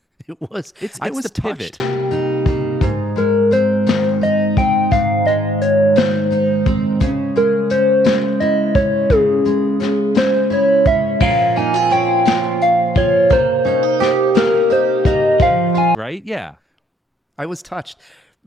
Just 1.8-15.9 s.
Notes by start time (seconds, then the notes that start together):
Already playing: C3 G3 A#3 D#4 G5
2.11 D#4, closed hi-hat
2.46 A#3, kick, closed hi-hat
2.81 G#2, kick, closed hi-hat
3.16 G#3 A#4, closed hi-hat
3.51 C4 C5, closed hi-hat
3.87 D#3, snare, closed hi-hat
4.21 D#4 D#5, closed hi-hat
4.57 C4 G5, kick, closed hi-hat
4.91 G#2 F5, kick, closed hi-hat
5.25 G#3 D#5, closed hi-hat
5.61 C#5, closed hi-hat
5.96 D#3 C5, snare, closed hi-hat
6.31 D#4, closed hi-hat
6.66 C4, kick, closed hi-hat
7.00 C#3, kick, closed hi-hat
7.36 G#3 A#4, closed hi-hat
7.70 C#4 C5, closed hi-hat
8.04 G#3, snare, closed hi-hat
8.40 E4 D#5, closed hi-hat
8.75 C#4 C#5, kick, closed hi-hat
9.10 C#3 G#4, kick, closed hi-hat
9.45 G#3, closed hi-hat
9.80 C#4, snare, closed hi-hat
10.15 G#3 C5, snare, closed hi-hat
10.50 E4 C#5, closed hi-hat
10.85 C#4 E5, kick, closed hi-hat
11.20 A#2 F3 F5, kick, crash
11.56 A#3 D#4 G#5, closed hi-hat
11.74 C4 F4
11.90 C#4 C5 G5, closed hi-hat
12.25 F3 F4, snare, closed hi-hat
12.61 F5, closed hi-hat
12.96 F3 F4 C#5, kick, closed hi-hat
13.30 C3 A#3 C5, kick, closed hi-hat
13.65 C#4 D#4, closed hi-hat
13.83 D#4
14.00 G4, snare, closed hi-hat
14.34 A#3 D#4 A#4, snare, closed hi-hat
14.70 D#4 G4 C5, closed hi-hat
15.05 A#3 D#4 D#5, kick, closed hi-hat
15.40 F3 F5, kick, closed hi-hat
15.74 F4 G#5, closed hi-hat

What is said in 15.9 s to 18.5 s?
right yeah I was touched.